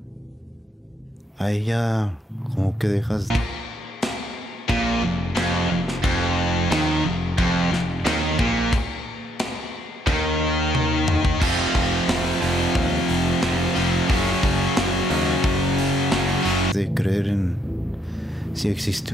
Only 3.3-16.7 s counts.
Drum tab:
CC |x---x---x---x---|x---x---x---x---|x---x---x-------|x---------------|
HH |----------------|----------------|----------------|--o-o-o-o-o-o-o-|
SD |----o-------o--o|----o-----o-o---|----o-----------|----o-------o---|
T1 |----------------|----------------|------------o---|----------------|
T2 |----------------|----------------|--------------o-|----------------|
BD |o-------o-------|o-------o-----o-|o-------o------o|o-o-----o-------|

CC |----------------|
HH |o-o-o-o-o-o-o-o-|
SD |----o-------o---|
T1 |----------------|
T2 |----------------|
BD |o-o-----o-------|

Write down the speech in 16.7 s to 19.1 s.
de creer en si existe